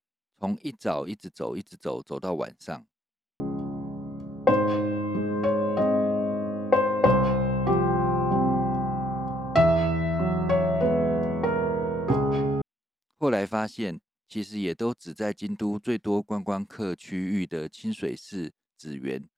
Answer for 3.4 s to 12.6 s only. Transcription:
felt piano
Already playing: C#2 F3 G#3 C#4 G#4
4.47 G#2 C5
5.15 G#3
5.43 C#5
5.77 G#3 C4 D#5
6.72 C5
7.04 C2 C5
7.67 F3 G4
8.31 G3 C4
9.56 E2 E5
10.19 F#3
10.49 C#5
10.81 G#3 B3 B4
11.43 A#4
12.08 C#2 G#4

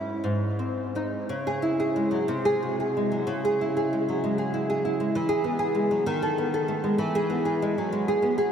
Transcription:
nylon-string guitar
Already playing: G#2 C#4 E4
0.24 G#2
0.59 C4
0.95 C4 D#4
1.29 C#3
1.47 G#4
1.62 E4
1.80 G#4
1.96 G#3
2.11 F#3
2.28 C3
2.45 G#4
2.62 F#4
2.80 G#4
2.97 G#3
3.12 F#3
3.27 C#3
3.45 G#4
3.61 E4
3.77 G#4
3.93 G#3
4.09 F#3
4.24 G#3
4.38 G#4
4.54 E4
4.70 G#4
4.85 E4
5.00 G#3
5.15 E3
5.29 G#4
5.44 B3
5.59 G#4
5.74 G#3
5.91 F#3
6.06 D#3
6.22 A4
6.38 B3
6.54 A4
6.68 A3
6.84 G#3
6.98 E3
7.15 G#4
7.30 B3
7.45 G#4
7.62 G#3
7.78 F#3
7.92 G#3
8.08 G#4
8.22 B3
8.38 G#4

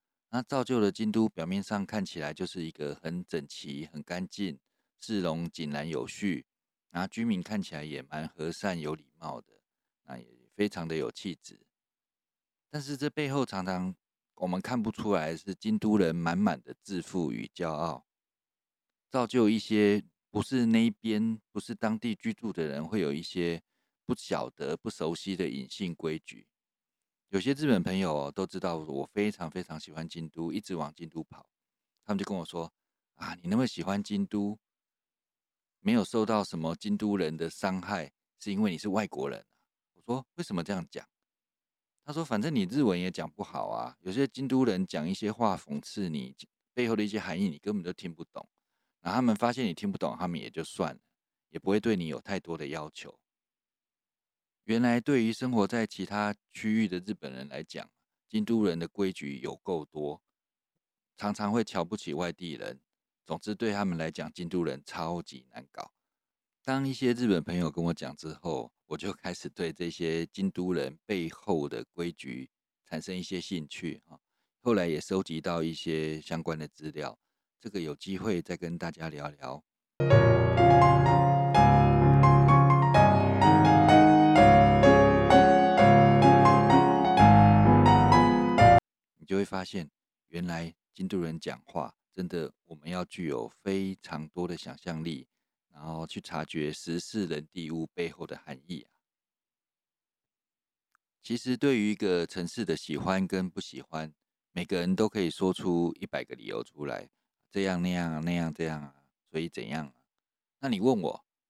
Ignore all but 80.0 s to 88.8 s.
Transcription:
grand piano
Already playing: D#5
80.10 A#0 A#1 A#4 C#5
80.57 C#3 F3 F4 F5
80.70 G#5
80.81 G#5 C6
81.06 C#3 F3 F4 F5 A#5
81.54 C#1 C#2 F5 G#5
82.02 C#3 F3 F4
82.23 G#5 C6
82.48 C#3 F3 F4 G#5 C#6
82.70 C6
82.82 A#5
82.94 C1 C2 D#5 G#5
83.42 D#3 G#3 D#4 F#5 A#5
83.65 F5 G#5
83.89 D#3 G#3 D#4 D#5 F#5
84.36 C#1 C#2 C#5 F5
84.83 F3 G#3 C#4 G#4 C#5
85.30 F3 G#3 C#4 C#5 F#5
85.78 C#1 C#2 C#5 F5
86.22 F3 G#3 C#4 F5 G#5
86.45 G#5 C6
86.70 F3 G#3 C#4 F#5 A#5
87.05 F#5
87.17 G#1 G#2 F5 G#5
87.65 F3 G#3 B3
87.86 F#5 A#5
88.12 F3 G#3 B3 G#5 B5
88.58 A#0 A#1 D5 F5

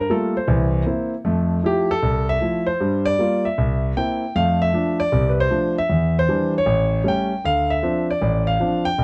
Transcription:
grand piano
0.00 A#4
0.10 G3 A3 A#3 F4 A4
0.37 C5
0.48 C2 E3
0.86 A#3 C4 E4
1.25 F2 A3
1.63 F3 A3 E4 G4
1.91 A4
2.03 C2
2.29 E5
2.41 F3 A3 E4
2.67 C5
2.80 G2 G3
3.06 D5
3.19 G3 A#3 F4
3.45 E5
3.58 C2
3.97 A#3 C4 E4 G5
4.35 F2 A3 F5
4.62 E5
4.73 F3 A3 D4
5.00 D5
5.12 C2 C3
5.29 B4
5.40 C5
5.50 F3 A3 D4
5.78 E5
5.90 E2
6.19 C5
6.29 E3 G3 D4
6.58 C#5
6.66 A1
7.04 G3 A3 C#4
7.08 G5
7.44 D2 F5
7.70 E5
7.83 F3 C4 D4
8.11 D5
8.22 A1
8.47 F5
8.60 F3 C4 D4
8.85 G5
8.99 C2

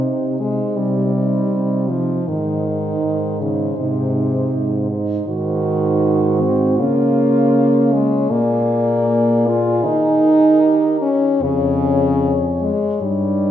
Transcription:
french horn
Already playing: C3 D#4 C5
0.04 C3
0.40 G#3 D#4 C5
0.76 C3 G3
1.14 D#4 C5
1.53 C3
1.88 F3 D#4 C5
2.28 G#2 D#3 D#4 C5
2.67 D#4 C5
3.04 G#2
3.41 C#3 D#4 C5
3.78 G#2 C3
4.15 D#4 C5
4.54 G#2
4.90 D#4 C5
5.27 G#2 D#3 F#4 C5
6.41 C4
6.78 C#3 A#3 F4 C#5
7.93 G#3
8.29 A#2 A#3 G#4 D5
9.48 F4
9.85 D#3 D#4 A#4
10.63 G4
11.01 C#4
11.41 F2 C#3 G#4 C#5
12.61 G#3
13.01 G2 G3 D#4

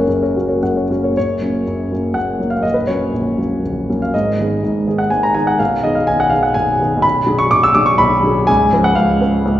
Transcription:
grand piano
Already playing: F#1 F#2 F#3 A#3 C#4 F#4 A#4 C#5 F#5
0.08 F#1 F#2 A#4
0.23 A#4 C#5
0.36 F#3 A#3 C#4 F#4
0.48 A#4 C#5
0.63 F#1 F#2 F#5
0.76 A#4 C#5
0.90 F#3 A#3 C#4 F#4
1.03 A#4 C#5
1.17 F#1 F#2 C#5
1.42 F#3 A#3 C#4
1.67 F#1 F#2
1.92 F#3 A#3 C#4
2.14 F#1 F#2 F#5
2.39 F#3 A#3 C#4
2.50 F5
2.56 A#1
2.63 A#0 D#5
2.74 B4
2.87 F#3 A#3 C#4 C#5
3.13 A#0 A#1
3.38 F#3 A#3 C#4
3.64 A#0 A#1
3.89 F#3 A#3 C#4
4.02 F5
4.14 G#1 G#2 D#5
4.39 D#3 B3 G#4
4.63 G#1 G#2
4.87 D#3 B3 G#4
4.98 F#5
5.10 G#1 G#2 G#5
5.23 A#5
5.34 D#3 B3 G#4 G#5
5.47 F#5
5.59 B0 B1 F5
5.83 D#3 B3 G#4 D#5
5.95 F5
6.07 B0 B1 G#5
6.20 F#5
6.30 D#3 B3 G#4 F5
6.43 F#5
6.54 B0 B1 G#5
6.79 D#3 B3 G#4
6.97 B1
7.02 B0 B5
7.26 F#3 D4 G#4
7.39 C#6
7.51 B0 B1 D6
7.63 E6
7.75 F#3 D4 G#4 D6
7.86 C#6
7.98 B0 B1 B5
8.23 F#3 D4 G#4
8.47 C#1 C#2 G#5
8.72 F3 C#4 B4
8.84 F#5
8.95 C#1 C#2 F5
9.20 F3 C#4 B4
9.45 C#1 C#2

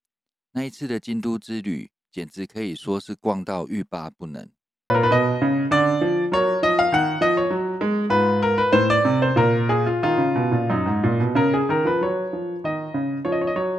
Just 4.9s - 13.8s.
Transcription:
grand piano
Already playing: A#2 D#4
4.94 A#4
5.03 B4
5.11 B2 D#5
5.42 C#3
5.71 D3 D5
6.01 F3
6.32 F#3 A#4 C#5
6.63 F3 D#5
6.79 F5
6.92 D#3 F#5
7.21 F3 D#5
7.37 C#5
7.50 F#3
7.81 G#3
8.10 G#2 F4 B4
8.42 A#4
8.58 B4
8.73 A2 C5
8.90 D5
9.05 C3
9.22 C5
9.36 A#2 A#4
9.69 G#4
9.86 F4
10.03 D#3 D#4 F4
10.18 C#3
10.35 B2
10.52 A#2
10.70 F#2 D#4
10.86 G#2
11.04 A#2
11.20 B2
11.35 C#3 A#4
11.54 G#4
11.69 D#3 A#4
11.85 F3 B4
12.01 F#3 C#5
12.33 F3
12.64 D#3 D#5
12.94 C#3
13.25 F3 C#5
13.32 D#5
13.41 C#5
13.47 D#5
13.56 F#3 C#5

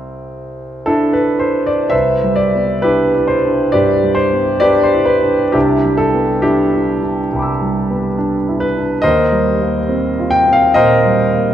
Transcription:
grand piano
Already playing: C2 C4 G4 D5 E5 B5
0.86 D4 E4 A4
1.13 B4
1.39 C5
1.67 D5
1.90 C2 B4 C5 E5
2.24 G3
2.36 D5
2.55 B3
2.82 D4 E4 G4 B4
3.16 E4
3.27 C5
3.45 D4
3.72 G2 G4 B4 D5
4.03 G3
4.15 C5
4.33 B3
4.60 D4 G4 B4 D5
4.83 C5
4.94 E4
5.06 B4
5.23 D4
5.52 C2 D4 E4 G4
5.85 G3
5.97 A4
6.14 B3
6.42 D4 E4 G4
6.73 E4
7.03 D4
7.33 C2 G5 B5
7.39 D6 E6
7.62 G3
7.90 B3
8.18 D4
8.49 E4
8.60 B4
8.78 D4
9.02 D#2 A#4 C5 D#5
9.32 G3
9.61 A#3
9.89 C4
10.19 F4
10.30 G5
10.48 C4
10.53 F5
10.74 A#2 A#4 C5 D#5
11.06 G3
11.35 A#3

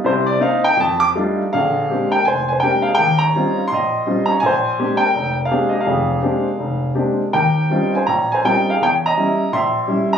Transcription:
upright piano
0.04 C2 C3 C5
0.26 D5
0.40 A#3 C4 D#4 F5
0.64 G5
0.77 F2 A5
1.00 D6
1.15 G3 A3 D4 D#4 F4
1.53 A#1 D3 G#4 F5
1.90 G#3 A#3 C4 D4 G4
2.12 A#4 G5
2.25 F1 C5 G#5
2.49 G#5
2.53 C5
2.60 G#3 A#3 C4 D4 G4 G5
2.64 A#4
2.82 F5
2.87 G#4
2.95 A#4 G5
2.99 D#2
3.19 A#5
3.24 C#5
3.35 G3 C4 C#4 D#4 F4
3.68 A#1 C6
3.74 D#5
4.06 G3 C4 C#4 D#4 F4
4.26 A#5
4.32 C#5
4.40 A#1 G#5
4.46 C5
4.78 G#3 A#3 C4 D4 G4
4.97 G5
5.02 A#4
5.14 F1
5.45 G#4 F5
5.51 G#3 A#3 C4 D4 G4
5.69 D#5
5.74 G4
5.80 F5
5.85 F1 F2 G#4
6.22 G#3 A#3 C4 D4 G4
6.59 F1
6.95 G#3 A#3 C4 D4 G4
7.33 D#2 A#4 G5
7.70 G3 C4 C#4 D#4 F4
7.95 C5 G#5
8.07 A#1 C#5 A#5
8.32 C5 G#5
8.44 G3 C4 C#4 D#4 F4 A#4 G5
8.70 G#4 F5
8.81 E2 C#5 G5
9.06 D#5 A#5
9.17 G3 C#4 E4
9.52 A#1 E5 C6
9.87 G3 C#4 E4
10.13 D#5 A#5

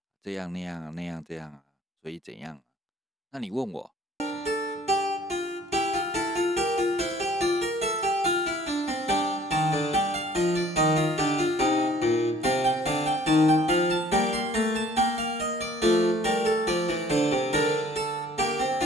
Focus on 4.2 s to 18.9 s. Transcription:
harpsichord
Already playing: D4
4.46 A4
4.88 G4
5.30 F4
5.72 E4 G4
5.94 F4
6.14 E4 A4
6.36 F4
6.57 G4 A#4
6.78 F4
6.99 E4 C5
7.20 G4
7.41 F4 D5
7.62 A#4
7.82 A4 E5
8.03 G4
8.24 F4 F5
8.46 E4
8.67 D4
8.88 C4
9.08 G3 D4 G5
9.51 D#3 A5
9.72 D3
9.93 G3 G5
10.14 F5
10.35 F3 D#5
10.55 D5
10.76 D#3 D#4 D#5
10.96 F4
11.18 D3 G4
11.39 F4
11.59 C3 D#4
12.02 A#2
12.43 C3 C4 F5
12.64 G5
12.86 D3 F5
13.06 G5
13.26 D#3 A5
13.48 G5
13.68 F3 F5
13.90 A5
14.12 G3 A#3 G5
14.33 C6
14.54 A3 A#5
14.75 A5
14.97 A#3 G5
15.18 F5
15.40 D#5
15.61 D5
15.82 F3 A3 D5
16.24 G3 A#4
16.45 A4
16.67 F3 D5
16.89 E3
17.10 D3 C5
17.32 C3
17.53 D3 D4 A#4
17.96 A4
18.38 A#3 G4
18.59 C4
18.81 D4 F4

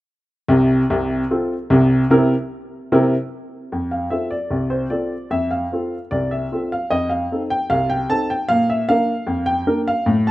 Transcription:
upright piano
0.48 C2 C3
0.90 C2 C3
1.31 C4 F4 A4
1.70 C2 C3
2.10 C3 C4 E4 A#4
2.92 C3 C4 E4 A#4
3.72 F2
3.91 F5
4.10 C4 F4 A4 E5
4.31 D5
4.51 C2
4.70 C5
4.90 C4 F4 A4 D5
5.30 F2 E5
5.51 F5
5.72 C4 F4 A4
6.11 C2 D5
6.31 E5
6.52 C4 F4 A4
6.72 F5
6.90 F2 D#5
7.09 F5
7.32 C4 D#4 A4
7.50 G5
7.70 C2 F5
7.90 G5
8.10 C4 D#4 A4 A5
8.30 G5
8.49 A#2 F5
8.70 E5
8.89 A#3 D4 A#4 F5
9.27 F2
9.46 G5
9.67 A#3 D4 A#4
9.88 F5
10.06 A2
10.27 A5

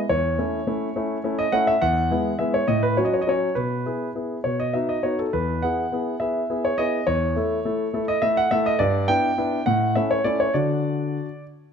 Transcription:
grand piano
0.09 E2 C#5
0.38 A3 C#4 E4
0.67 A3 C#4 E4
0.96 A3 C#4 E4
1.24 A3 C#4 E4
1.39 D#5
1.52 A3 C#4 E4 F#5
1.67 E5
1.82 E2 F#5
2.11 G#3 B3 E4
2.39 G#3 B3 E4 E5
2.54 C#5
2.68 A2 D#5
2.83 B4
2.97 F#3 C#4 F#4 C#5
3.05 D#5
3.14 C#5
3.21 D#5
3.27 F#3 C#4 F#4 C#5
3.55 B2 B4
3.85 B3 E4 G#4
4.15 B3 E4 G#4
4.44 B2 C#5
4.60 D#5
4.73 B3 D#4 F#4 E5
4.89 D#5
5.03 B3 D#4 F#4 C#5
5.19 A4
5.33 E2 B4
5.62 B3 E4 G#4 F#5
5.92 B3 E4 G#4
6.20 B3 E4 G#4 E5
6.50 B3 E4 G#4
6.65 C#5
6.78 B3 E4 G#4 D#5
7.07 E2 C#5
7.36 A3 E4 A4
7.65 A3 E4 A4
7.94 A3 E4 A4
8.08 D#5
8.22 A3 E4 A4 E5
8.37 F#5
8.51 A3 E4 A4 E5
8.66 D#5
8.79 G2 D5
9.08 B3 D4 E4 G5
9.38 B3 D4 E4
9.66 A2 F#5
9.95 A3 C#4 E4 E5
10.11 C#5
10.24 A3 C#4 E4 D5
10.40 C#5
10.54 D3 D4 F#4 D5

